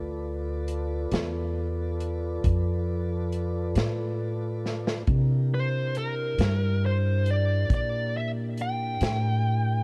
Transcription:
0.00 1.09 D2 medium
0.00 5.03 F4 medium
0.00 5.03 A4 medium
0.00 5.03 B4 medium
0.00 5.03 D5 medium
0.68 closed hi-hat medium
1.12 2.40 E2 medium
1.12 snare medium
1.12 closed hi-hat medium
2.00 closed hi-hat soft
2.44 3.72 F2 medium
2.44 kick medium
2.44 closed hi-hat medium
3.32 closed hi-hat soft
3.75 5.03 A2 medium
3.75 snare medium
3.75 closed hi-hat medium
4.66 snare soft
4.87 snare medium
5.07 6.35 C3 medium
5.07 9.83 D4 medium
5.07 9.83 E4 medium
5.07 9.83 G4 medium
5.07 9.83 A#4 medium
5.07 kick medium
5.07 closed hi-hat medium
5.54 5.98 C5 medium
5.95 6.86 A#4 medium
5.95 closed hi-hat medium
6.38 7.66 G2 medium
6.38 snare medium
6.38 closed hi-hat medium
6.86 7.30 C5 medium
7.26 closed hi-hat medium
7.30 7.73 D5 medium
7.70 8.97 A#2 medium
7.70 kick medium
7.70 closed hi-hat medium
7.74 8.17 D5 medium
8.17 8.29 E5 medium
8.58 closed hi-hat soft
8.62 9.83 G5 medium
9.01 9.83 A2 medium
9.01 snare medium
9.01 closed hi-hat medium

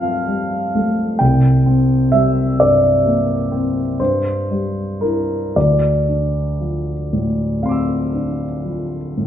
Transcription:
0.00 1.15 G2 soft
0.00 0.55 F3 soft
0.00 0.28 G3 soft
0.00 0.75 A3 soft
0.00 1.22 C4 soft
0.00 1.19 F5 medium
0.00 1.22 A5 medium
0.28 1.02 G3 soft
0.75 1.21 A3 soft
1.19 3.96 C2 soft
1.19 2.12 G5 soft
1.66 2.40 C4 soft
2.12 2.86 G3 soft
2.12 2.59 E5 medium
2.60 3.33 G2 soft
2.60 4.00 D5 soft
3.05 3.80 A#3 soft
3.52 4.00 C4 soft
4.00 5.52 G2 soft
4.00 5.02 C5 soft
4.51 5.34 G3 soft
5.01 5.51 D4 soft
5.01 5.52 E4 soft
5.01 5.55 A#4 soft
5.56 9.27 D2 soft
5.56 9.27 D5 soft
6.09 6.91 D4 soft
6.61 7.42 F3 soft
7.13 7.94 A2 soft
7.62 8.45 C4 soft
7.62 9.27 F5 soft
7.62 9.27 C6 soft
7.69 9.27 D6 soft
7.69 9.27 E6 soft
8.14 8.97 D4 soft
8.65 9.27 F3 soft
9.17 9.27 A2 soft

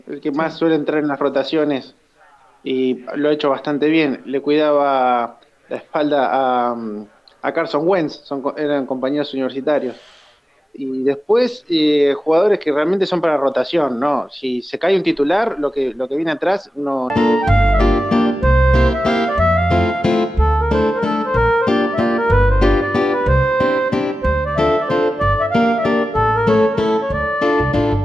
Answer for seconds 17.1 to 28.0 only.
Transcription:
17.16 17.33 A#3 medium
17.16 17.34 D4 medium
17.16 17.34 F4 medium
17.16 17.34 A4 medium
17.16 17.42 A#5 medium
17.42 17.48 G5 medium
17.47 17.89 G1 loud
17.47 17.73 F5 loud
17.73 17.80 E5 medium
17.79 17.97 A#3 medium
17.79 17.97 D4 medium
17.79 17.97 F4 medium
17.79 17.97 G4 medium
17.79 18.25 D5 medium
18.11 18.29 A#3 medium
18.11 18.29 D4 medium
18.11 18.29 F4 medium
18.11 18.29 G4 medium
18.43 18.84 C2 medium
18.43 18.88 C5 loud
18.74 18.91 A#3 medium
18.74 18.92 C4 medium
18.74 18.92 E4 medium
18.74 18.92 G4 medium
18.94 19.08 E5 medium
19.05 19.23 A#3 medium
19.05 19.23 C4 medium
19.05 19.24 E4 medium
19.05 19.24 G4 medium
19.05 19.29 F5 medium
19.29 19.38 D5 medium
19.38 19.81 F2 medium
19.38 19.57 E5 loud
19.56 20.01 F5 medium
19.70 19.89 A3 medium
19.70 19.89 C4 medium
19.70 19.89 E4 medium
19.70 19.89 F4 medium
20.04 20.23 A3 medium
20.04 20.23 C4 medium
20.04 20.23 E4 medium
20.04 20.23 F4 medium
20.37 20.80 D2 medium
20.37 20.61 A4 medium
20.61 20.72 A#4 medium
20.71 20.89 A3 medium
20.71 20.89 D4 medium
20.71 20.89 E4 medium
20.71 20.89 A4 medium
20.71 20.98 C5 medium
20.96 21.04 A#4 medium
21.03 21.21 A3 medium
21.03 21.21 D4 medium
21.03 21.21 E4 medium
21.03 21.21 A4 medium
21.03 21.26 A4 medium
21.26 21.36 C5 medium
21.34 21.46 A#1 medium
21.34 21.61 A#4 loud
21.61 21.68 C5 medium
21.67 21.84 A#3 medium
21.67 21.85 D4 medium
21.67 21.85 F4 medium
21.67 21.85 G4 medium
21.67 21.94 D5 medium
21.94 22.00 E5 medium
21.98 22.16 A#3 medium
21.98 22.16 D4 medium
21.98 22.16 F4 medium
21.98 22.16 G4 medium
21.98 22.17 D5 medium
22.17 22.32 A#4 medium
22.30 22.71 G1 medium
22.30 22.49 B4 loud
22.51 22.64 C5 medium
22.61 22.79 B3 medium
22.61 22.80 D4 medium
22.61 22.80 F4 medium
22.61 22.80 G4 medium
22.61 22.80 D5 medium
22.81 23.14 D5 medium
22.94 23.12 B3 medium
22.94 23.12 D4 medium
22.94 23.12 F4 medium
22.94 23.12 G4 medium
23.12 23.27 B4 medium
23.26 23.38 C2 medium
23.26 23.88 C5 loud
23.60 23.77 C4 medium
23.60 23.77 D4 medium
23.60 23.77 E4 medium
23.60 23.77 G4 medium
23.92 24.10 C4 medium
23.92 24.10 D4 medium
23.92 24.10 E4 medium
23.92 24.10 G4 medium
24.23 24.66 D2 medium
24.23 24.44 C5 medium
24.46 24.57 D5 medium
24.56 24.75 C4 medium
24.56 24.75 D4 medium
24.56 24.75 F4 medium
24.56 24.75 A4 medium
24.56 24.82 E5 medium
24.81 24.89 D5 medium
24.88 25.07 C4 medium
24.88 25.07 D4 medium
24.88 25.07 F4 medium
24.88 25.08 A4 medium
24.88 25.08 C5 medium
25.19 25.33 G1 medium
25.19 25.42 D5 loud
25.41 25.46 E5 loud
25.51 25.71 A#3 medium
25.51 25.71 D4 medium
25.51 25.71 G4 medium
25.51 25.77 F5 loud
25.55 25.71 A#4 medium
25.78 25.85 E5 medium
25.84 26.02 A#3 medium
25.84 26.02 D4 medium
25.84 26.02 G4 medium
25.84 26.02 A#4 medium
25.84 26.03 D5 medium
26.14 26.56 A1 medium
26.14 26.36 A4 loud
26.36 26.47 A#4 loud
26.47 26.65 A3 medium
26.47 26.64 C#4 medium
26.47 26.64 E4 medium
26.47 26.65 A4 medium
26.47 26.73 C#5 medium
26.72 26.79 A#4 medium
26.77 26.96 A3 medium
26.77 26.96 C#4 medium
26.77 26.96 E4 medium
26.77 26.96 A4 medium
26.77 27.01 A4 medium
27.02 27.12 C#5 medium
27.10 27.22 D2 medium
27.10 27.72 D5 medium
27.41 27.60 D4 medium
27.41 27.59 E4 medium
27.41 27.60 F4 medium
27.41 27.60 A4 medium
27.60 27.73 C2 medium
27.74 27.91 A1 medium
27.74 27.92 D4 medium
27.74 27.92 E4 medium
27.74 27.92 F4 medium
27.74 27.92 A4 medium
27.92 28.05 G1 medium

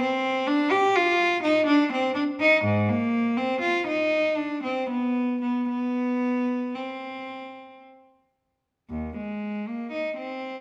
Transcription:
0.00 0.47 C4 loud
0.47 0.72 D4 loud
0.71 0.95 G4 loud
0.96 1.43 F4 loud
1.43 1.67 D#4 loud
1.67 1.91 D4 loud
1.92 2.16 C4 loud
2.14 2.22 D4 loud
2.40 2.64 D#4 loud
2.65 2.89 G#2 loud
2.89 3.38 A#3 loud
3.37 3.62 C4 medium
3.61 3.86 F4 medium
3.87 4.37 D#4 loud
4.38 4.64 D4 medium
4.63 4.89 C4 medium
4.90 5.41 B3 medium
5.42 5.67 B3 medium
5.69 6.72 B3 medium
6.75 7.80 C4 medium
8.90 9.16 D#2 medium
9.17 9.66 G#3 medium
9.68 9.92 A#3 medium
9.92 10.16 D#4 medium
10.18 10.61 C4 medium

